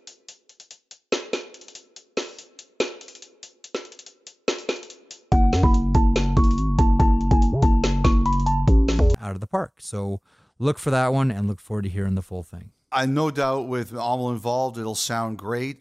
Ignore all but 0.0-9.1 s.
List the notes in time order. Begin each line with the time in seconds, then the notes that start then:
0.07 closed hi-hat
0.29 closed hi-hat
0.49 closed hi-hat
0.60 closed hi-hat
0.71 closed hi-hat
0.91 closed hi-hat
1.12 snare, closed hi-hat
1.33 snare, closed hi-hat
1.54 closed hi-hat
1.61 closed hi-hat
1.68 closed hi-hat
1.75 closed hi-hat
1.96 closed hi-hat
2.17 snare, open hi-hat
2.39 closed hi-hat
2.59 closed hi-hat
2.80 snare, closed hi-hat
3.01 closed hi-hat
3.08 closed hi-hat
3.15 closed hi-hat
3.22 closed hi-hat
3.43 closed hi-hat
3.64 closed hi-hat
3.75 snare
3.85 closed hi-hat
3.92 closed hi-hat
3.99 closed hi-hat
4.06 closed hi-hat
4.27 closed hi-hat
4.48 snare, closed hi-hat
4.58 closed hi-hat
4.69 snare, closed hi-hat
4.76 closed hi-hat
4.83 closed hi-hat
4.90 closed hi-hat
5.11 closed hi-hat
5.32 F#1 F#5, kick, closed hi-hat
5.53 F#2, snare, open hi-hat
5.63 F#1 B5, kick
5.74 closed hi-hat
5.95 F#1 A5, kick, closed hi-hat
6.16 snare, closed hi-hat
6.37 F#1 C#6, kick, closed hi-hat
6.44 closed hi-hat
6.51 closed hi-hat
6.58 G#1, closed hi-hat
6.68 F#1
6.79 F#1 A5, kick, closed hi-hat
6.99 F#1 A5, kick, closed hi-hat
7.21 closed hi-hat
7.31 F#1 G#5, kick, closed hi-hat
7.42 closed hi-hat
7.52 C#3
7.62 F#1 A5, kick, closed hi-hat
7.84 snare, closed hi-hat
8.04 F#1 C#6, kick, snare, closed hi-hat
8.26 B5, closed hi-hat
8.33 closed hi-hat
8.40 closed hi-hat
8.46 A5, closed hi-hat
8.68 A1, kick, closed hi-hat
8.88 snare, open hi-hat
8.99 E2, kick
9.10 closed hi-hat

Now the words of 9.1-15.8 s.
out of the park. So look for that one and look forward to hearing the full thing. I no doubt with Amel involved, it'll sound great.